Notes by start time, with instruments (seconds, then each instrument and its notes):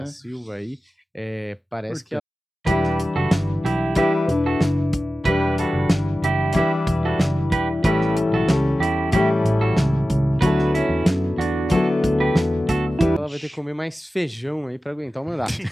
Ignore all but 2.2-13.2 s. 2.65 fingered electric bass E1, steel-string acoustic guitar E3 G3 D4, clean electric guitar G4 B4, kick, closed hi-hat
2.70 steel-string acoustic guitar E4 B4
2.84 snare
3.00 closed hi-hat
3.16 fingered electric bass F#1, clean electric guitar F#4 A4
3.31 fingered electric bass G1, snare, closed hi-hat
3.64 fingered electric bass B1, clean electric guitar E4 G4, closed hi-hat
3.95 steel-string acoustic guitar E3 G3 D4 E4 B4, clean electric guitar E4 G4, kick, closed hi-hat
4.28 fingered electric bass E1, steel-string acoustic guitar D4 E4 B4, closed hi-hat
4.46 clean electric guitar F#4 A4
4.60 fingered electric bass F#1, snare, closed hi-hat
4.93 fingered electric bass D#1, kick, closed hi-hat
5.24 fingered electric bass E1, steel-string acoustic guitar E3 G3 D4 E4, clean electric guitar G4 B4, kick, closed hi-hat
5.29 steel-string acoustic guitar B4
5.58 clean electric guitar F#4 A4, closed hi-hat
5.73 fingered electric bass F#1
5.90 fingered electric bass G1, snare, closed hi-hat
6.22 fingered electric bass F#1, clean electric guitar E4 G4, closed hi-hat
6.53 steel-string acoustic guitar E3 G3 D4, clean electric guitar G4, kick, closed hi-hat
6.57 steel-string acoustic guitar E4 B4, clean electric guitar E4
6.87 fingered electric bass E1, kick, closed hi-hat
7.05 clean electric guitar F#4 A4
7.18 fingered electric bass F#1, snare, closed hi-hat
7.52 fingered electric bass E1, clean electric guitar G4 B4, kick, closed hi-hat
7.83 fingered electric bass A1, steel-string acoustic guitar A2 E3 G3 C#4 E4 A4, clean electric guitar G4 B4, kick, closed hi-hat
8.01 snare
8.17 closed hi-hat
8.32 fingered electric bass B1, clean electric guitar F#4 A4
8.47 fingered electric bass C#2, steel-string acoustic guitar G3 C#4 E4, snare, closed hi-hat
8.51 steel-string acoustic guitar A4
8.79 fingered electric bass E2, clean electric guitar E4 G4, closed hi-hat
9.11 steel-string acoustic guitar A2 E3 G3 C#4, clean electric guitar E4 G4, kick, closed hi-hat
9.16 steel-string acoustic guitar E4 A4
9.44 fingered electric bass A1, closed hi-hat
9.61 clean electric guitar F#4 A4
9.76 fingered electric bass C#2, snare, closed hi-hat
10.10 fingered electric bass C#2, kick, closed hi-hat
10.40 fingered electric bass D2, steel-string acoustic guitar D3 F#3 B3 E4, clean electric guitar F#4 B4, kick, closed hi-hat
10.45 steel-string acoustic guitar A4
10.59 snare
10.74 clean electric guitar C#4 E4, closed hi-hat
10.89 fingered electric bass E2
11.06 fingered electric bass F#2, snare, closed hi-hat
11.38 fingered electric bass E2, clean electric guitar D4 F#4, closed hi-hat
11.69 steel-string acoustic guitar D3 F#3 B3, clean electric guitar F#4 A4, kick, closed hi-hat
11.73 steel-string acoustic guitar E4 A4
12.04 fingered electric bass D2, kick, closed hi-hat
12.20 clean electric guitar G4 B4
12.35 fingered electric bass E2, snare, closed hi-hat
12.68 fingered electric bass D2, clean electric guitar F#4 A4, kick, closed hi-hat
12.99 fingered electric bass E2, steel-string acoustic guitar E3 G3 D4 E4 B4, synth keys E4, kick, closed hi-hat